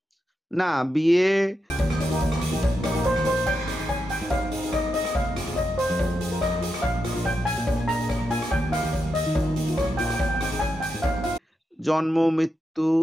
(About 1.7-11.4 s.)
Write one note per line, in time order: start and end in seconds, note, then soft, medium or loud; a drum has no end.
1.70 3.02 G5 medium
1.79 2.38 D#2 loud
1.79 kick loud
1.79 closed hi-hat medium
1.79 cowbell medium
1.90 cross-stick medium
1.98 2.06 A#3 medium
1.98 2.07 D#4 medium
1.98 2.07 G4 medium
1.98 closed hi-hat medium
1.98 cowbell medium
2.10 2.35 A#3 medium
2.10 2.36 D#4 medium
2.10 2.36 G4 medium
2.10 closed hi-hat medium
2.21 kick medium
2.21 closed hi-hat medium
2.21 cowbell medium
2.32 cross-stick medium
2.41 2.53 D#2 medium
2.41 closed hi-hat medium
2.51 2.82 A#1 medium
2.51 2.71 A#3 medium
2.51 2.71 D#4 medium
2.51 2.72 G4 medium
2.51 closed hi-hat medium
2.63 kick loud
2.63 closed hi-hat medium
2.63 cowbell loud
2.82 3.14 A#1 medium
2.82 2.90 A#3 medium
2.82 2.90 D#4 medium
2.82 2.91 G4 medium
2.82 cross-stick medium
2.82 closed hi-hat medium
2.82 cowbell medium
2.94 3.13 A#3 loud
2.94 3.14 D#4 medium
2.94 3.14 G4 loud
2.94 closed hi-hat medium
3.04 3.25 C5 medium
3.04 kick medium
3.04 closed hi-hat medium
3.04 cowbell medium
3.16 3.26 D#2 medium
3.16 cross-stick medium
3.24 3.46 A#1 medium
3.24 3.46 A#3 medium
3.24 3.46 D#4 medium
3.24 3.47 G4 medium
3.24 3.48 C5 medium
3.24 closed hi-hat medium
3.36 closed hi-hat medium
3.47 3.77 G#1 medium
3.47 3.90 G5 medium
3.47 kick medium
3.47 crash medium
3.47 cowbell loud
3.67 3.74 C4 medium
3.67 3.75 D#4 medium
3.67 3.75 G#4 medium
3.67 cross-stick medium
3.67 closed hi-hat medium
3.78 4.18 G#1 medium
3.78 4.09 C4 medium
3.78 4.10 D#4 medium
3.78 4.10 G#4 medium
3.78 closed hi-hat medium
3.89 4.11 G#5 medium
3.89 kick medium
3.89 closed hi-hat medium
3.89 cowbell medium
4.09 4.32 G5 medium
4.09 closed hi-hat medium
4.21 5.01 G#2 medium
4.21 closed hi-hat soft
4.29 4.44 C4 medium
4.29 4.44 D#4 medium
4.29 4.44 G4 medium
4.29 4.74 F5 medium
4.29 kick loud
4.29 closed hi-hat medium
4.29 cowbell medium
4.51 4.58 C4 medium
4.51 4.59 D#4 medium
4.51 4.59 G#4 medium
4.51 closed hi-hat medium
4.63 4.82 C4 medium
4.63 4.82 D#4 medium
4.63 4.83 G#4 medium
4.63 closed hi-hat medium
4.73 4.93 D#5 medium
4.73 kick medium
4.73 cross-stick medium
4.73 closed hi-hat medium
4.73 cowbell medium
4.94 5.15 C4 medium
4.94 5.15 D#4 medium
4.94 5.16 G#4 medium
4.94 5.16 D#5 medium
4.94 closed hi-hat medium
5.05 cross-stick medium
5.05 closed hi-hat medium
5.15 5.45 F1 medium
5.15 5.59 F5 medium
5.15 kick loud
5.15 closed hi-hat medium
5.15 cowbell medium
5.35 5.43 C4 medium
5.35 5.43 F4 medium
5.35 5.43 G#4 medium
5.35 cross-stick medium
5.35 closed hi-hat medium
5.47 5.86 F1 medium
5.47 5.78 C4 medium
5.47 5.78 F4 medium
5.47 5.79 G#4 medium
5.47 closed hi-hat medium
5.56 5.78 D#5 medium
5.56 kick medium
5.56 closed hi-hat medium
5.56 cowbell medium
5.78 6.17 C5 medium
5.78 closed hi-hat medium
5.90 6.70 F2 medium
5.90 closed hi-hat medium
5.99 6.12 C4 medium
5.99 6.12 F4 medium
5.99 6.13 G#4 medium
5.99 kick loud
5.99 closed hi-hat medium
5.99 cowbell medium
6.19 6.26 C4 medium
6.19 6.27 F4 medium
6.19 6.27 G#4 medium
6.19 closed hi-hat medium
6.30 6.50 C4 medium
6.30 6.50 F4 medium
6.30 6.50 A#4 medium
6.30 closed hi-hat medium
6.41 6.85 D#5 medium
6.41 kick medium
6.41 cross-stick medium
6.41 closed hi-hat medium
6.41 cowbell medium
6.61 6.83 C4 medium
6.61 6.83 F4 medium
6.61 6.83 G#4 medium
6.61 closed hi-hat medium
6.74 cross-stick medium
6.74 closed hi-hat medium
6.82 7.13 A#1 medium
6.82 7.26 F5 medium
6.82 kick loud
6.82 closed hi-hat medium
6.82 cowbell medium
7.03 7.10 A#3 medium
7.03 7.11 D4 medium
7.03 7.11 F4 medium
7.03 cross-stick medium
7.03 closed hi-hat medium
7.14 7.54 A#1 medium
7.14 7.46 A#3 medium
7.14 7.46 D4 medium
7.14 7.46 F4 medium
7.14 closed hi-hat medium
7.25 7.35 G5 medium
7.25 kick medium
7.25 closed hi-hat medium
7.25 cowbell medium
7.45 7.89 G#5 loud
7.45 closed hi-hat medium
7.58 8.38 A#2 medium
7.58 closed hi-hat soft
7.66 7.80 A#3 medium
7.66 7.80 D4 medium
7.66 7.81 G4 medium
7.66 kick loud
7.66 closed hi-hat medium
7.66 cowbell medium
7.87 7.94 A#3 medium
7.87 7.95 D4 medium
7.87 7.95 G#4 medium
7.87 8.27 A#5 medium
7.87 closed hi-hat medium
7.99 8.18 A#3 medium
7.99 8.18 D4 medium
7.99 8.19 G#4 medium
7.99 closed hi-hat soft
8.09 kick medium
8.09 cross-stick medium
8.09 closed hi-hat soft
8.09 cowbell medium
8.29 8.51 A#3 medium
8.29 8.51 D4 medium
8.29 8.52 F4 medium
8.29 8.50 G#5 medium
8.29 closed hi-hat medium
8.42 cross-stick medium
8.42 closed hi-hat medium
8.51 8.81 D#2 medium
8.51 8.73 G5 medium
8.51 kick loud
8.51 closed hi-hat medium
8.51 cowbell medium
8.71 8.79 A#3 medium
8.71 8.79 D#4 medium
8.71 8.79 G4 medium
8.71 9.12 F5 medium
8.71 cross-stick medium
8.71 closed hi-hat medium
8.82 9.23 D#2 medium
8.82 9.14 A#3 medium
8.82 9.14 D#4 medium
8.82 9.14 G4 medium
8.82 closed hi-hat medium
8.93 kick medium
8.93 closed hi-hat medium
8.93 cowbell medium
9.14 9.73 D#5 medium
9.14 closed hi-hat medium
9.26 9.74 D#3 medium
9.26 closed hi-hat soft
9.35 9.49 A#3 medium
9.35 9.49 D#4 medium
9.35 9.49 F4 medium
9.35 kick loud
9.35 closed hi-hat medium
9.35 cowbell medium
9.56 9.63 A#3 medium
9.56 9.63 D#4 medium
9.56 9.63 G4 medium
9.56 closed hi-hat medium
9.67 9.87 A#3 medium
9.67 9.87 D#4 medium
9.67 9.87 F4 medium
9.67 closed hi-hat medium
9.77 9.96 C2 medium
9.77 9.99 C#5 medium
9.77 kick medium
9.77 cross-stick medium
9.77 closed hi-hat medium
9.77 cowbell medium
9.97 10.17 A#1 medium
9.97 10.19 A#3 medium
9.97 10.20 D#4 medium
9.97 10.20 F4 medium
9.97 10.04 G5 medium
9.97 closed hi-hat medium
10.06 10.12 G5 medium
10.10 10.20 G5 medium
10.10 cross-stick medium
10.10 closed hi-hat medium
10.19 10.49 G#1 medium
10.19 10.28 G5 medium
10.19 kick loud
10.19 closed hi-hat medium
10.19 cowbell medium
10.29 10.34 G5 medium
10.35 10.41 G5 medium
10.41 10.48 C4 medium
10.41 10.48 D#4 medium
10.41 10.48 G#4 medium
10.41 10.52 G5 medium
10.41 cross-stick medium
10.41 closed hi-hat medium
10.52 10.90 G#1 medium
10.52 10.83 C4 medium
10.52 10.83 D#4 medium
10.52 10.83 G#4 medium
10.52 closed hi-hat medium
10.59 10.82 G#5 medium
10.59 kick medium
10.59 closed hi-hat medium
10.59 cowbell medium
10.80 11.03 G5 medium
10.80 closed hi-hat medium
10.94 11.38 G#2 medium
10.94 closed hi-hat medium
11.02 11.17 C4 medium
11.02 11.17 D#4 medium
11.02 11.18 G4 medium
11.02 11.22 F5 medium
11.02 kick loud
11.02 closed hi-hat medium
11.02 cowbell medium
11.24 11.31 C4 medium
11.24 11.32 D#4 medium
11.24 11.32 F4 medium
11.24 11.33 F5 medium
11.24 closed hi-hat medium
11.35 closed hi-hat medium